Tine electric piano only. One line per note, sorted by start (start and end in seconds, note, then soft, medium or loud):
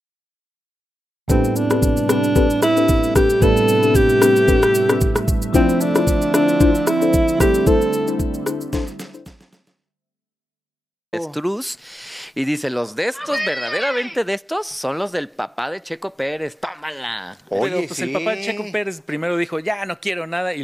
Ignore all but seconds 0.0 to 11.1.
1.28 3.37 A2 medium
1.28 3.38 G3 medium
1.28 3.38 B3 medium
1.28 3.38 C4 medium
1.28 3.39 D4 medium
1.28 3.39 E4 medium
3.40 5.50 A2 medium
3.40 5.50 G3 medium
3.40 5.50 B3 medium
3.40 5.51 C4 medium
3.40 5.51 D4 medium
3.40 5.51 E4 medium
5.53 7.36 F3 medium
5.53 7.36 A3 medium
5.53 7.37 C4 medium
5.53 7.37 D4 medium
5.53 7.37 E4 medium
7.39 9.48 G3 medium
7.39 9.48 A3 medium
7.39 9.49 C4 medium
7.39 9.49 D4 medium
7.39 9.50 E4 medium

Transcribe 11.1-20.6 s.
avestruz. Y dice, los de estos, verdaderamente de estos, son los del papá de Checo Pérez. ¡Tómala! Oye, Pero pues el papá de Checo Pérez primero dijo, ya no quiero nada, y